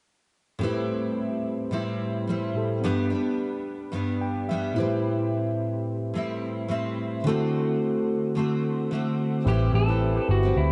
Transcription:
0.59 steel-string acoustic guitar A2 G3, tine electric piano A2 C4 E4 G4
0.63 steel-string acoustic guitar C4 E4, tine electric piano B4
1.71 steel-string acoustic guitar A2 G3 C4 E4
2.27 steel-string acoustic guitar A2 G3 C4 E4
2.55 tine electric piano A2 C4 E4 G4 A4
2.81 steel-string acoustic guitar G2 G3 B3, tine electric piano B3 D4 G4
2.86 steel-string acoustic guitar D4, tine electric piano B4
3.10 steel-string acoustic guitar B3 D4
3.14 steel-string acoustic guitar G3
3.92 steel-string acoustic guitar G2 G3 B3 D4
4.21 tine electric piano G5
4.49 steel-string acoustic guitar G2 G3 B3, tine electric piano E5
4.53 steel-string acoustic guitar D4
4.74 tine electric piano A2 C4 E4 G4, steel-string acoustic guitar E4
4.78 steel-string acoustic guitar A2 G3 C4, tine electric piano B4
6.14 steel-string acoustic guitar A2 G3 C4 E4
6.68 steel-string acoustic guitar A2 G3 C4 E4
7.24 tine electric piano D3 C4 E4 F#4, steel-string acoustic guitar D3 A3
7.28 steel-string acoustic guitar C4 F#4, tine electric piano A4
8.35 steel-string acoustic guitar D3 A3 C4 F#4
8.91 steel-string acoustic guitar D3 A3 C4 F#4
9.44 picked electric bass A1, steel-string acoustic guitar A2 G3, tine electric piano C4 E4 G4 B4, clean electric guitar G4
9.49 steel-string acoustic guitar C4 E4
9.73 picked electric bass A1, clean electric guitar A4
9.87 tine electric piano C4 E4 G4 B4, steel-string acoustic guitar C4 E4
9.92 steel-string acoustic guitar G3
10.15 tine electric piano C4 E4 G4 B4
10.29 picked electric bass G1, clean electric guitar F#4
10.43 steel-string acoustic guitar G3 C4 E4
10.57 picked electric bass D2, clean electric guitar E4

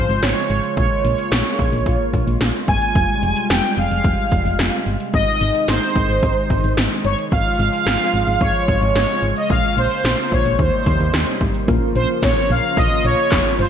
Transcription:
Already playing: analog synth pad C#3 F3 G#3 F4, analog polysynth C5
0.09 fm bass G#1, closed hi-hat
0.22 fm bass G#1, analog polysynth C#5, snare, closed hi-hat
0.50 fm bass G#1, closed hi-hat
0.64 closed hi-hat
0.77 fm bass A#1, analog synth pad A#3, analog polysynth C#5, kick, closed hi-hat
1.05 fm bass A#1, closed hi-hat
1.18 closed hi-hat
1.32 fm bass A#1, snare, closed hi-hat
1.59 fm bass A#1, kick, closed hi-hat
1.73 fm bass A#1, closed hi-hat
1.86 fm bass A#1, kick, closed hi-hat
2.14 fm bass A#1, kick, closed hi-hat
2.27 fm bass A#1, closed hi-hat
2.41 fm bass A#1, snare, closed hi-hat
2.68 fm bass G1, analog polysynth G#5, kick, closed hi-hat
2.82 closed hi-hat
2.95 fm bass F1, analog synth pad C3 G3 G#3, kick, closed hi-hat
3.23 fm bass F1, closed hi-hat
3.36 closed hi-hat
3.50 fm bass F1, analog polysynth G5, snare, closed hi-hat
3.77 fm bass F1, analog polysynth F5, closed hi-hat
3.91 fm bass F1, closed hi-hat
4.04 fm bass F1, kick, closed hi-hat
4.32 fm bass F1, kick, closed hi-hat
4.45 fm bass F1, closed hi-hat
4.59 fm bass F1, snare, closed hi-hat
4.86 fm bass G1, closed hi-hat
5.00 closed hi-hat
5.14 fm bass G#1, analog synth pad D#3 D#4, analog polysynth D#5, kick, closed hi-hat
5.41 fm bass G#1, closed hi-hat
5.55 closed hi-hat
5.68 fm bass G#1, analog polysynth C5, snare, closed hi-hat
5.96 fm bass G#1, kick, closed hi-hat
6.09 fm bass G#1, closed hi-hat
6.23 fm bass G#1, kick, closed hi-hat
6.50 fm bass G#1, kick, closed hi-hat
6.64 fm bass G#1, closed hi-hat
6.77 fm bass G#1, snare, closed hi-hat
7.04 fm bass G1, analog polysynth C#5, closed hi-hat
7.18 closed hi-hat
7.32 fm bass G#1, analog synth pad C#3 F3 G#3 F4, analog polysynth F5, kick, closed hi-hat
7.59 fm bass G#1, analog polysynth F5, closed hi-hat
7.73 closed hi-hat
7.86 fm bass G#1, snare, closed hi-hat
8.14 fm bass G#1, closed hi-hat
8.27 fm bass G#1, closed hi-hat
8.41 fm bass G#1, analog polysynth C#5, kick, closed hi-hat
8.68 fm bass G#1, kick, closed hi-hat
8.82 fm bass G#1, closed hi-hat
8.95 fm bass G#1, analog polysynth C#5, snare, closed hi-hat
9.22 fm bass G#1, closed hi-hat
9.37 analog polysynth D#5, closed hi-hat
9.50 fm bass A#1, analog synth pad A#3 F4, analog polysynth F5, kick, closed hi-hat
9.77 fm bass A#1, analog polysynth C5, closed hi-hat
9.91 closed hi-hat
10.04 fm bass A#1, snare, closed hi-hat
10.32 fm bass A#1, analog polysynth C#5, kick, closed hi-hat
10.45 fm bass A#1, closed hi-hat
10.59 fm bass D#2, analog synth pad C3 G3 D#4, analog polysynth C5, kick, closed hi-hat
10.86 fm bass D#2, kick, closed hi-hat
11.00 fm bass D#2, closed hi-hat
11.14 fm bass D#2, snare, closed hi-hat
11.41 fm bass G#1, kick, closed hi-hat
11.54 closed hi-hat
11.68 fm bass A#1, analog synth pad C#3 F3 A#3 F4, tine electric piano A#3 C#4 F4 A#4, kick, closed hi-hat
11.95 fm bass A#1, analog polysynth C5, closed hi-hat
12.23 fm bass A#1, analog polysynth C#5, kick, snare, closed hi-hat
12.50 fm bass A#1, analog polysynth F5, open hi-hat
12.77 fm bass A#1, analog polysynth D#5, kick, closed hi-hat
13.05 fm bass A#1, analog polysynth C#5, closed hi-hat
13.32 fm bass F1, kick, snare, clap, closed hi-hat
13.59 fm bass G1, analog polysynth C5, open hi-hat

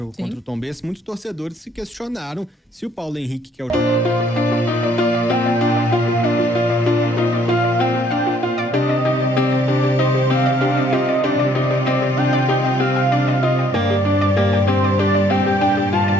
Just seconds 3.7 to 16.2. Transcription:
3.73 string section A#2 F3 F4 D5, cello section A#2, upright piano D4, synth arpeggio sound F4, soft synth lead C5
3.89 synth arpeggio sound D5
4.05 synth arpeggio sound F4, upright piano F4
4.20 synth arpeggio sound F4
4.36 upright piano D4, synth arpeggio sound F5
4.52 synth arpeggio sound F4
4.67 upright piano D#4
4.83 synth arpeggio sound D5
4.98 upright piano F4, synth arpeggio sound F4, soft synth lead D5
5.15 synth arpeggio sound F5
5.30 upright piano C4, synth arpeggio sound F4, soft synth lead G5
5.46 synth arpeggio sound D5
5.61 upright piano D4, synth arpeggio sound F4
5.77 synth arpeggio sound D5
5.92 synth arpeggio sound F4, upright piano F4, soft synth lead F5
6.08 synth arpeggio sound F4
6.23 string section C4, upright piano D4, soft synth lead D5, synth arpeggio sound F5
6.39 synth arpeggio sound F4
6.55 upright piano F4
6.70 synth arpeggio sound D5
6.86 upright piano D4, synth arpeggio sound F4
7.02 synth arpeggio sound F5
7.17 upright piano D#4, synth arpeggio sound F4
7.33 synth arpeggio sound D5
7.48 synth arpeggio sound F4, upright piano F4, soft synth lead F5
7.64 synth arpeggio sound D5
7.79 upright piano C4, synth arpeggio sound F4, soft synth lead G5
7.95 synth arpeggio sound F4
8.11 upright piano D4, synth arpeggio sound F5
8.27 synth arpeggio sound F4
8.43 upright piano F4, soft synth lead F5
8.58 synth arpeggio sound D5
8.73 string section C3 D#3 G3 C4 G4, cello section C3, upright piano D4, synth arpeggio sound G4, soft synth lead D#5
8.89 synth arpeggio sound D#5
9.05 upright piano D#4, synth arpeggio sound G4
9.21 synth arpeggio sound D5
9.36 upright piano C4, synth arpeggio sound G4, soft synth lead D5
9.52 synth arpeggio sound D5
9.68 upright piano D4, synth arpeggio sound G4
9.84 synth arpeggio sound G4
9.98 upright piano D#4, soft synth lead C5, synth arpeggio sound D#5
10.15 synth arpeggio sound G4
10.30 upright piano C4, soft synth lead F5
10.46 synth arpeggio sound D5
10.61 upright piano D4, synth arpeggio sound G4
10.77 synth arpeggio sound D#5
10.92 upright piano F4, synth arpeggio sound G4, soft synth lead D#5
11.09 synth arpeggio sound D5
11.23 upright piano D4, string section F4, synth arpeggio sound G4, soft synth lead D5
11.39 synth arpeggio sound D5
11.55 upright piano D#4, synth arpeggio sound G4
11.71 synth arpeggio sound G4
11.86 upright piano C4, synth arpeggio sound D#5
12.02 synth arpeggio sound G4
12.17 upright piano D4, soft synth lead G5
12.33 synth arpeggio sound D5
12.48 upright piano D#4, synth arpeggio sound G4
12.64 synth arpeggio sound D#5
12.80 upright piano C4, synth arpeggio sound G4, soft synth lead F5
12.96 synth arpeggio sound G5
13.12 upright piano D4, synth arpeggio sound D5
13.28 synth arpeggio sound D#5
13.42 upright piano F4, soft synth lead D#5
13.59 synth arpeggio sound G5
13.73 cello section G2, string section A#2 D3 G4, upright piano A#3, soft synth lead D5, synth arpeggio sound G5
13.90 synth arpeggio sound G4
14.05 upright piano D4
14.21 synth arpeggio sound D5
14.37 upright piano A#3, synth arpeggio sound G4
14.53 synth arpeggio sound G5
14.67 upright piano C4, synth arpeggio sound G4, soft synth lead C5
14.84 synth arpeggio sound D5
14.99 upright piano D4, synth arpeggio sound G4, soft synth lead D5
15.15 synth arpeggio sound D5
15.30 upright piano C4, synth arpeggio sound G4, soft synth lead G5
15.46 synth arpeggio sound G4
15.61 upright piano D4, synth arpeggio sound G5
15.77 synth arpeggio sound G4
15.93 upright piano F4, soft synth lead A5
16.08 synth arpeggio sound D5

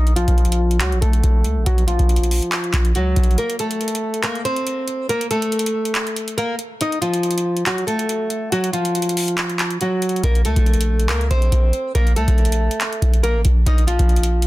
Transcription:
Already playing: 808-style bass A#1, nylon-string guitar D#4 D#5
0.07 closed hi-hat
0.16 nylon-string guitar F3 F4, closed hi-hat
0.28 808-style bass A#1, kick, closed hi-hat
0.38 closed hi-hat
0.45 closed hi-hat
0.52 closed hi-hat
0.71 closed hi-hat
0.80 808-style bass C#2, nylon-string guitar F#3 F#4, clap, closed hi-hat
0.92 808-style bass A#1, closed hi-hat
1.01 808-style bass A#1, nylon-string guitar A3 A4, kick, closed hi-hat
1.13 closed hi-hat
1.23 808-style bass A#1, kick, closed hi-hat
1.44 808-style bass C#2, closed hi-hat
1.56 808-style bass A#1
1.66 808-style bass A#1, nylon-string guitar F#3 F#4, kick, closed hi-hat
1.78 closed hi-hat
1.87 nylon-string guitar F3 F4, closed hi-hat
1.99 808-style bass A#1, kick, closed hi-hat
2.09 closed hi-hat
2.16 closed hi-hat
2.23 closed hi-hat
2.31 open hi-hat
2.42 closed hi-hat
2.52 clap, closed hi-hat
2.64 closed hi-hat
2.73 808-style bass A#1, kick, clap, closed hi-hat
2.85 closed hi-hat
2.95 808-style bass C#2, nylon-string guitar F#3 F#4, closed hi-hat
3.16 808-style bass A#1, kick, closed hi-hat
3.23 closed hi-hat
3.31 closed hi-hat
3.38 nylon-string guitar A#3 A#4, closed hi-hat
3.50 closed hi-hat
3.59 nylon-string guitar A3 A4, closed hi-hat
3.71 closed hi-hat
3.81 closed hi-hat
3.88 closed hi-hat
3.95 closed hi-hat
4.14 closed hi-hat
4.23 nylon-string guitar A#3 A#4, clap, closed hi-hat
4.35 closed hi-hat
4.45 nylon-string guitar C4 C5, closed hi-hat
4.56 closed hi-hat
4.67 closed hi-hat
4.88 closed hi-hat
5.09 nylon-string guitar A#3 A#4, closed hi-hat
5.21 closed hi-hat
5.31 nylon-string guitar A3 A4, closed hi-hat
5.42 closed hi-hat
5.52 closed hi-hat
5.59 closed hi-hat
5.66 closed hi-hat
5.85 closed hi-hat
5.95 clap, closed hi-hat
6.07 closed hi-hat
6.16 closed hi-hat
6.28 closed hi-hat
6.38 nylon-string guitar A#3 A#4, closed hi-hat
6.59 closed hi-hat
6.81 nylon-string guitar D#4 D#5, closed hi-hat
6.92 closed hi-hat
7.02 nylon-string guitar F3 F4, closed hi-hat
7.14 closed hi-hat
7.23 closed hi-hat
7.31 closed hi-hat
7.38 closed hi-hat
7.57 closed hi-hat
7.66 nylon-string guitar F#3 F#4, clap, closed hi-hat
7.78 closed hi-hat
7.87 nylon-string guitar A3 A4, closed hi-hat
7.99 closed hi-hat
8.09 closed hi-hat
8.30 closed hi-hat
8.52 nylon-string guitar F#3 F#4, closed hi-hat
8.64 closed hi-hat
8.73 nylon-string guitar F3 F4, closed hi-hat
8.85 closed hi-hat
8.95 closed hi-hat
9.02 closed hi-hat
9.09 closed hi-hat
9.17 open hi-hat
9.28 closed hi-hat
9.38 clap, closed hi-hat
9.50 closed hi-hat
9.59 clap, closed hi-hat
9.71 closed hi-hat
9.81 nylon-string guitar F#3 F#4, closed hi-hat
10.02 closed hi-hat
10.09 closed hi-hat
10.16 closed hi-hat
10.23 808-style bass A#1, nylon-string guitar A#3 A#4, kick, closed hi-hat
10.35 closed hi-hat
10.45 808-style bass C#2, nylon-string guitar A3 A4, closed hi-hat
10.56 808-style bass A#1, kick, closed hi-hat
10.66 closed hi-hat
10.74 closed hi-hat
10.81 closed hi-hat
11.00 closed hi-hat
11.09 808-style bass C#2, nylon-string guitar A#3 A#4, clap, closed hi-hat
11.21 closed hi-hat
11.31 808-style bass A#1, nylon-string guitar C4 C5, kick, closed hi-hat
11.42 closed hi-hat
11.52 808-style bass A#1, kick, closed hi-hat
11.73 closed hi-hat
11.95 808-style bass A#1, nylon-string guitar A#3 A#4, kick, closed hi-hat
12.07 closed hi-hat
12.16 808-style bass C2, nylon-string guitar A3 A4, closed hi-hat
12.28 808-style bass A#1, kick, closed hi-hat
12.38 closed hi-hat
12.45 closed hi-hat
12.52 closed hi-hat
12.71 closed hi-hat
12.81 clap, closed hi-hat
12.93 closed hi-hat
13.02 808-style bass A#1, kick, closed hi-hat
13.14 closed hi-hat
13.23 nylon-string guitar A#3 A#4, closed hi-hat
13.35 808-style bass A1
13.45 808-style bass A#1, kick, closed hi-hat
13.66 808-style bass A#1, nylon-string guitar D#4 D#5, kick, closed hi-hat
13.78 closed hi-hat
13.87 nylon-string guitar F3 F4, closed hi-hat
13.99 808-style bass A#1, kick, closed hi-hat
14.09 closed hi-hat
14.16 closed hi-hat
14.23 closed hi-hat
14.42 closed hi-hat

